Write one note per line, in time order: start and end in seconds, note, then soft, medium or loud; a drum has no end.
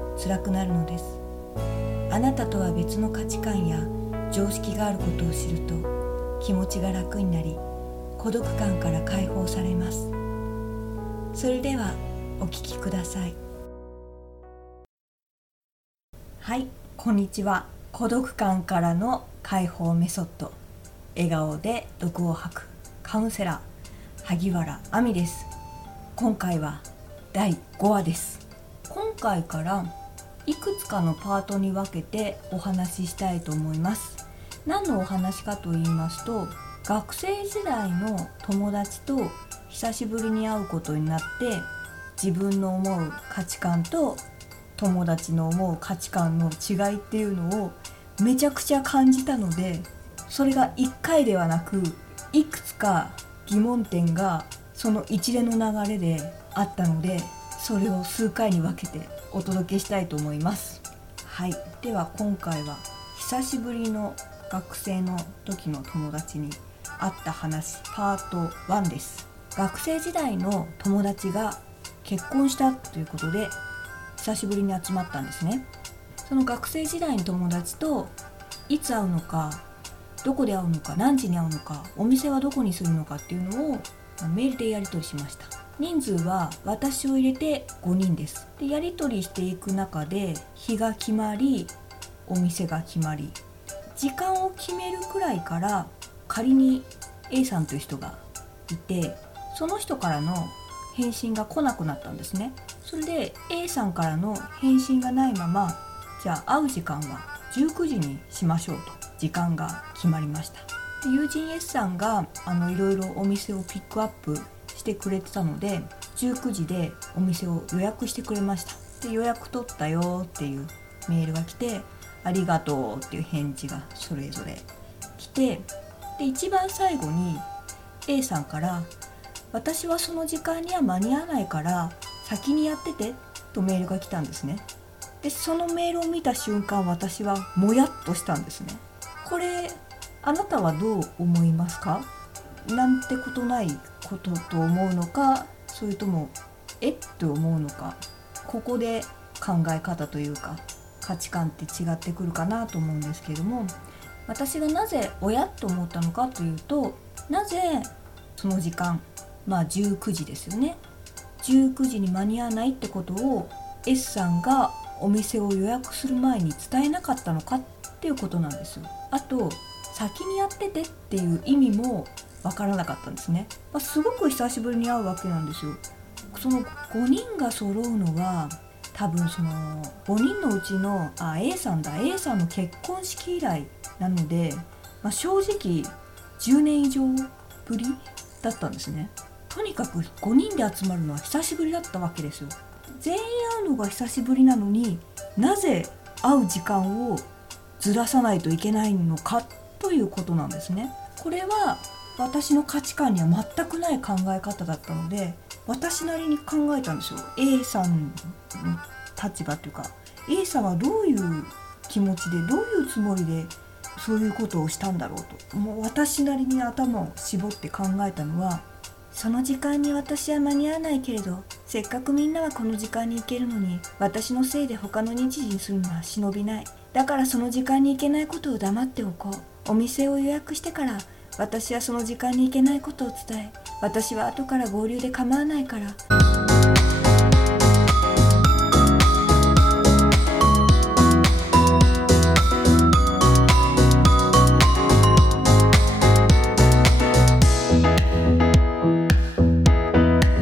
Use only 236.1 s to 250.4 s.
236.10 236.31 G#1 loud
236.10 238.40 D#3 medium
236.10 238.41 F#3 medium
236.10 240.65 G#3 medium
236.10 236.37 C4 medium
236.10 238.42 C4 medium
236.10 236.37 D#4 medium
236.10 236.37 F#4 medium
236.10 238.40 F#4 medium
236.10 236.37 G#4 medium
236.10 237.15 F#6 medium
236.20 kick loud
236.20 tambourine medium
236.34 closed hi-hat medium
236.48 236.87 G#1 medium
236.48 236.90 C4 medium
236.48 236.90 D#4 medium
236.48 236.90 F#4 medium
236.48 236.90 G#4 medium
236.48 open hi-hat medium
236.48 tambourine soft
236.63 closed hi-hat medium
236.76 kick loud
236.76 clap loud
236.76 tambourine medium
236.90 closed hi-hat soft
237.04 237.43 G#1 loud
237.04 237.25 C4 medium
237.04 237.25 D#4 medium
237.04 237.25 F#4 medium
237.04 237.25 G#4 loud
237.04 open hi-hat medium
237.04 tambourine medium
237.18 closed hi-hat medium
237.32 237.53 C4 medium
237.32 237.53 D#4 medium
237.32 237.53 F#4 medium
237.32 237.54 G#4 loud
237.32 kick loud
237.32 tambourine soft
237.46 closed hi-hat soft
237.60 237.80 G#1 loud
237.60 237.92 C4 medium
237.60 237.92 D#4 medium
237.60 237.92 F#4 medium
237.60 237.92 G#4 loud
237.60 open hi-hat medium
237.60 tambourine medium
237.74 closed hi-hat medium
237.74 tambourine soft
237.88 238.46 D#6 medium
237.88 kick loud
237.88 clap loud
237.88 tambourine medium
238.02 238.34 C4 medium
238.02 238.34 D#4 medium
238.02 238.34 F#4 medium
238.02 238.34 G#4 medium
238.02 closed hi-hat soft
238.16 238.55 G#1 loud
238.16 open hi-hat medium
238.16 tambourine soft
238.30 closed hi-hat medium
238.30 tambourine soft
238.44 240.67 E3 medium
238.44 238.65 C#4 medium
238.44 240.67 C#4 medium
238.44 238.65 D#4 medium
238.44 238.66 E4 medium
238.44 240.67 G#4 medium
238.44 238.66 G#4 medium
238.44 238.73 E6 loud
238.44 kick loud
238.44 tambourine medium
238.59 closed hi-hat medium
238.72 239.11 C#2 loud
238.72 239.14 C#4 medium
238.72 239.14 D#4 medium
238.72 239.15 E4 medium
238.72 239.15 F#4 medium
238.72 238.98 D#6 loud
238.72 open hi-hat medium
238.72 tambourine soft
238.87 closed hi-hat medium
239.00 239.53 D#6 loud
239.00 kick loud
239.00 clap loud
239.00 tambourine medium
239.15 closed hi-hat soft
239.28 239.67 C#2 loud
239.28 239.49 C#4 medium
239.28 239.50 D#4 medium
239.28 239.50 E4 medium
239.28 239.50 G#4 medium
239.28 open hi-hat medium
239.28 tambourine medium
239.43 closed hi-hat medium
239.43 tambourine soft
239.56 239.77 C#4 medium
239.56 239.77 D#4 medium
239.56 239.78 E4 medium
239.56 239.78 G#4 medium
239.56 240.09 E6 medium
239.56 kick loud
239.56 tambourine medium
239.71 closed hi-hat soft
239.84 240.04 C#2 loud
239.84 240.16 C#4 medium
239.84 240.16 D#4 medium
239.84 240.16 E4 medium
239.84 240.16 G#4 medium
239.84 open hi-hat medium
239.84 tambourine medium
239.99 closed hi-hat medium
240.13 kick loud
240.13 clap loud
240.13 tambourine medium
240.26 240.58 C#4 medium
240.26 240.58 D#4 medium
240.26 240.58 E4 medium
240.26 240.58 G#4 medium
240.26 closed hi-hat soft
240.41 240.79 C#2 loud
240.41 241.56 C#6 loud
240.41 open hi-hat medium
240.41 tambourine soft
240.55 closed hi-hat medium
240.69 247.38 F#3 medium
240.69 240.90 B3 medium
240.69 244.85 B3 medium
240.69 240.90 E4 medium
240.69 242.91 E4 medium
240.69 240.90 F#4 medium
240.69 240.90 B4 medium
240.69 kick loud
240.69 tambourine medium
240.83 closed hi-hat medium
240.97 241.35 E2 loud
240.97 241.38 B3 medium
240.97 241.39 E4 medium
240.97 241.39 F#4 medium
240.97 241.39 B4 medium
240.97 open hi-hat medium
240.97 tambourine medium
241.11 closed hi-hat medium
241.25 kick loud
241.25 clap loud
241.25 tambourine medium
241.39 closed hi-hat soft
241.53 241.91 E2 loud
241.53 241.74 B3 medium
241.53 241.74 E4 medium
241.53 241.74 F#4 medium
241.53 241.74 B4 medium
241.53 242.05 B5 medium
241.53 open hi-hat medium
241.53 tambourine medium
241.67 closed hi-hat medium
241.81 242.02 B3 medium
241.81 242.02 E4 medium
241.81 242.02 F#4 medium
241.81 242.02 B4 medium
241.81 kick loud
241.81 tambourine medium
241.95 closed hi-hat soft
242.09 242.28 E2 loud
242.09 242.40 B3 medium
242.09 242.40 E4 medium
242.09 242.40 F#4 medium
242.09 242.40 B4 medium
242.09 open hi-hat medium
242.09 tambourine medium
242.23 closed hi-hat medium
242.23 tambourine soft
242.37 242.95 E6 loud
242.37 kick loud
242.37 clap loud
242.37 tambourine medium
242.51 242.82 B3 medium
242.51 242.82 E4 medium
242.51 242.82 F#4 medium
242.51 242.83 B4 medium
242.51 closed hi-hat soft
242.65 243.03 E2 loud
242.65 open hi-hat medium
242.65 tambourine soft
242.79 closed hi-hat medium
242.93 247.38 D#3 medium
242.93 243.14 C#4 medium
242.93 244.87 C#4 medium
242.93 243.14 D#4 medium
242.93 243.14 F#4 medium
242.93 247.38 F#4 medium
242.93 243.14 B4 medium
242.93 243.19 D#6 loud
242.93 kick loud
242.93 tambourine soft
243.07 closed hi-hat medium
243.21 243.60 B1 medium
243.21 243.63 C#4 medium
243.21 243.63 D#4 medium
243.21 243.63 F#4 medium
243.21 243.63 B4 medium
243.21 243.47 C#6 medium
243.21 open hi-hat medium
243.21 tambourine medium
243.35 closed hi-hat medium
243.49 244.07 B5 medium
243.49 kick loud
243.49 clap loud
243.49 tambourine medium
243.63 closed hi-hat soft
243.77 244.15 B1 loud
243.77 243.98 C#4 medium
243.77 243.98 D#4 medium
243.77 243.98 F#4 medium
243.77 243.98 B4 medium
243.77 open hi-hat medium
243.77 tambourine medium
243.91 closed hi-hat medium
244.05 244.26 C#4 medium
244.05 244.26 D#4 medium
244.05 244.26 F#4 medium
244.05 244.26 B4 medium
244.05 244.18 D#6 loud
244.05 kick loud
244.05 tambourine medium
244.19 closed hi-hat soft
244.19 tambourine soft
244.33 244.52 B1 loud
244.33 244.65 C#4 medium
244.33 244.65 D#4 medium
244.33 244.65 F#4 medium
244.33 244.65 B4 medium
244.33 244.60 C#6 medium
244.33 open hi-hat medium
244.33 tambourine medium
244.47 closed hi-hat medium
244.61 245.02 C6 medium
244.61 kick loud
244.61 clap loud
244.61 tambourine medium
244.75 244.89 C#4 medium
244.75 244.88 D#4 medium
244.75 244.88 F#4 medium
244.75 244.88 G#4 medium
244.75 closed hi-hat soft
244.89 245.28 G#1 loud
244.89 246.28 G#3 medium
244.89 245.34 C4 medium
244.89 246.28 C4 medium
244.89 245.34 D#4 medium
244.89 245.34 F#4 medium
244.89 245.34 G#4 medium
244.89 open hi-hat medium
244.89 tambourine soft
245.03 246.12 C6 medium
245.03 closed hi-hat medium
245.17 kick loud
245.17 tambourine soft
245.31 closed hi-hat medium
245.45 245.84 G#1 medium
245.45 245.87 C4 medium
245.45 245.87 D#4 medium
245.45 245.87 F#4 medium
245.45 245.87 G#4 medium
245.45 open hi-hat medium
245.45 tambourine soft
245.60 closed hi-hat medium
245.73 kick loud
245.73 clap loud
245.73 tambourine medium
245.87 closed hi-hat soft
246.01 246.40 G#1 loud
246.01 246.22 C4 medium
246.01 246.22 D#4 medium
246.01 246.23 F#4 medium
246.01 246.23 G#4 loud
246.01 open hi-hat medium
246.01 tambourine medium
246.16 closed hi-hat medium
246.29 247.41 A3 medium
246.29 246.50 B3 medium
246.29 247.41 B3 medium
246.29 246.51 D#4 medium
246.29 246.51 F#4 medium
246.29 246.51 A4 loud
246.29 kick loud
246.29 tambourine medium
246.44 closed hi-hat soft
246.57 246.77 B1 loud
246.57 246.89 B3 medium
246.57 246.89 D#4 medium
246.57 246.89 F#4 medium
246.57 246.89 A4 loud
246.57 open hi-hat medium
246.57 tambourine medium
246.72 closed hi-hat medium
246.72 tambourine soft
246.86 kick loud
246.86 clap loud
246.86 tambourine medium
247.00 247.31 B3 medium
247.00 247.31 D#4 medium
247.00 247.31 F#4 medium
247.00 247.31 A4 loud
247.00 closed hi-hat soft
247.14 247.33 B1 loud
247.14 open hi-hat medium
247.14 tambourine soft
247.28 closed hi-hat medium
247.28 tambourine soft
247.42 247.73 B3 medium
247.42 247.73 D#4 medium
247.42 247.73 E4 medium
247.42 247.73 G#4 medium
247.42 kick loud
247.42 crash medium
247.70 247.99 E2 medium
247.84 248.25 B3 medium
247.84 248.26 D#4 medium
247.84 248.26 E4 medium
247.84 248.26 G#4 loud
247.98 finger snap loud
247.98 kick loud
248.12 248.21 E2 medium
248.26 248.45 E2 medium
248.40 249.23 B3 medium
248.40 249.23 D#4 medium
248.40 249.24 E4 medium
248.40 249.24 G#4 loud
248.54 kick loud
248.82 249.20 E3 medium
249.10 finger snap loud
249.10 kick loud
249.38 249.76 E2 loud
249.66 249.87 B3 medium
249.66 249.87 D#4 medium
249.66 249.87 E4 medium
249.66 249.87 G#4 medium
249.66 kick loud
249.94 250.23 E2 medium
249.94 250.36 B3 medium
249.94 250.36 D#4 medium
249.94 250.36 E4 medium
249.94 250.36 B4 medium
250.22 finger snap loud
250.22 kick loud
250.36 250.42 E2 medium